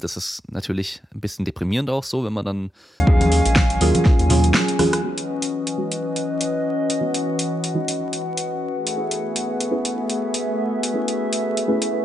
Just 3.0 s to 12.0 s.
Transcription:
3.00 6.52 F#3 medium
3.00 5.00 G#3 medium
3.00 5.00 C#4 medium
3.00 10.08 C#4 medium
3.00 4.51 F5 medium
3.00 5.00 G#5 medium
3.00 6.50 G#5 medium
3.07 3.42 D#2 loud
3.07 3.78 F#3 medium
3.07 3.78 A#3 medium
3.07 3.78 C#4 medium
3.07 3.78 F4 medium
3.07 3.78 G#4 medium
3.07 kick loud
3.21 closed hi-hat medium
3.21 high conga medium
3.32 open hi-hat loud
3.46 3.78 A#1 loud
3.46 closed hi-hat medium
3.56 kick loud
3.56 snare loud
3.56 high conga medium
3.70 closed hi-hat medium
3.81 3.92 D#2 loud
3.81 4.28 F#3 loud
3.81 4.28 A#3 medium
3.81 4.28 C#4 medium
3.81 4.28 F4 medium
3.81 4.28 G#4 loud
3.81 open hi-hat medium
3.95 closed hi-hat medium
3.95 high conga medium
4.05 kick loud
4.05 snare soft
4.19 4.52 D#2 loud
4.19 closed hi-hat soft
4.29 4.77 F#3 medium
4.29 4.77 A#3 medium
4.29 4.77 C#4 medium
4.29 4.77 F4 medium
4.29 4.77 G#4 loud
4.29 open hi-hat loud
4.29 high conga medium
4.29 low conga medium
4.44 closed hi-hat medium
4.54 snare loud
4.68 closed hi-hat soft
4.79 5.01 F#3 medium
4.79 5.01 A#3 medium
4.79 5.01 C#4 medium
4.79 5.01 F4 medium
4.79 5.01 G#4 medium
4.79 cross-stick medium
4.79 open hi-hat medium
4.79 high conga medium
4.93 cross-stick medium
4.93 closed hi-hat medium
5.04 5.75 E3 medium
5.04 8.69 E3 medium
5.04 5.75 B3 medium
5.04 8.69 C#4 medium
5.04 5.75 D#4 medium
5.04 12.04 F#4 medium
5.04 5.75 F#4 medium
5.04 12.04 B4 medium
5.04 8.69 D#5 medium
5.11 9.68 E3 medium
5.18 9.48 B4 medium
5.18 closed hi-hat soft
5.42 closed hi-hat medium
5.67 8.73 D#5 medium
5.67 closed hi-hat soft
5.77 6.98 E3 medium
5.77 6.98 G#3 medium
5.77 6.98 B3 medium
5.77 6.98 D#4 medium
5.77 6.98 F#4 loud
5.92 closed hi-hat medium
6.15 12.04 F#5 medium
6.15 closed hi-hat soft
6.41 closed hi-hat medium
6.90 closed hi-hat medium
7.00 7.72 E3 medium
7.00 7.72 G#3 medium
7.00 7.72 B3 medium
7.00 7.72 D#4 medium
7.00 7.72 F#4 medium
7.14 closed hi-hat soft
7.39 closed hi-hat medium
7.64 closed hi-hat soft
7.74 8.71 E3 medium
7.74 8.71 G#3 medium
7.74 8.72 B3 medium
7.74 8.72 D#4 medium
7.74 8.72 F#4 loud
7.88 closed hi-hat medium
8.13 closed hi-hat soft
8.37 closed hi-hat medium
8.73 12.04 A3 medium
8.73 12.04 B3 medium
8.73 12.04 G#4 medium
8.73 12.04 E5 medium
8.87 closed hi-hat medium
8.92 12.04 A3 medium
8.97 9.69 A3 medium
8.97 9.69 C#4 medium
8.97 9.69 E4 medium
8.97 9.69 G#4 medium
8.97 9.69 B4 medium
9.11 closed hi-hat soft
9.29 12.04 E5 medium
9.36 closed hi-hat medium
9.60 closed hi-hat soft
9.71 10.91 A3 medium
9.71 10.91 C#4 medium
9.71 10.92 E4 medium
9.71 10.92 G#4 medium
9.71 10.92 B4 loud
9.85 closed hi-hat medium
10.10 closed hi-hat soft
10.34 closed hi-hat medium
10.83 closed hi-hat medium
10.94 11.65 A3 medium
10.94 11.65 C#4 medium
10.94 11.65 E4 medium
10.94 11.65 G#4 medium
10.94 11.65 B4 medium
11.08 closed hi-hat soft
11.33 closed hi-hat medium
11.57 closed hi-hat soft
11.68 12.04 A3 medium
11.68 12.04 C#4 medium
11.68 12.04 E4 medium
11.68 12.04 G#4 medium
11.68 12.04 B4 loud
11.82 closed hi-hat medium

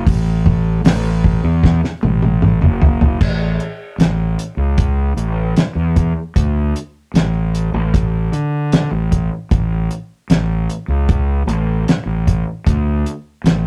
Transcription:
0.06 0.81 A1 loud
0.06 kick loud
0.06 open hi-hat medium
0.46 kick medium
0.84 1.39 A1 medium
0.84 snare loud
0.84 open hi-hat medium
1.24 kick medium
1.44 1.80 E2 loud
1.64 kick medium
1.64 snare medium
1.84 snare medium
2.03 2.58 A1 medium
2.03 high tom medium
2.22 high tom medium
2.42 mid tom medium
2.61 3.16 F#1 medium
2.61 mid tom medium
2.82 floor tom medium
3.01 floor tom medium
3.21 3.57 A1 medium
3.21 kick loud
3.21 crash medium
3.60 closed hi-hat medium
3.98 4.35 A1 medium
3.98 snare loud
3.98 closed hi-hat medium
4.39 closed hi-hat medium
4.57 5.13 C#2 medium
4.78 kick loud
4.78 closed hi-hat medium
5.17 5.53 A1 medium
5.17 closed hi-hat medium
5.57 snare loud
5.57 closed hi-hat medium
5.75 6.12 E2 medium
5.96 kick medium
5.96 closed hi-hat medium
6.36 6.72 D2 medium
6.36 kick medium
6.36 closed hi-hat medium
6.76 closed hi-hat medium
7.14 7.69 A1 medium
7.14 snare loud
7.14 closed hi-hat medium
7.55 closed hi-hat medium
7.74 8.29 A1 medium
7.94 kick loud
7.94 closed hi-hat medium
8.32 8.88 D3 medium
8.32 closed hi-hat medium
8.72 snare loud
8.72 closed hi-hat medium
8.91 9.28 A1 medium
9.12 kick medium
9.12 closed hi-hat medium
9.51 9.87 A1 medium
9.51 kick loud
9.51 closed hi-hat medium
9.91 closed hi-hat medium
10.30 10.66 A1 medium
10.30 snare loud
10.30 closed hi-hat medium
10.70 closed hi-hat medium
10.88 11.44 C#2 medium
11.09 kick loud
11.09 closed hi-hat medium
11.47 11.84 A1 medium
11.47 closed hi-hat medium
11.88 snare loud
11.88 closed hi-hat medium
12.06 12.43 A1 medium
12.27 kick medium
12.27 closed hi-hat medium
12.67 13.03 D2 medium
12.67 kick loud
12.67 closed hi-hat medium
13.06 closed hi-hat medium
13.44 13.67 A1 medium
13.44 snare loud
13.44 closed hi-hat medium

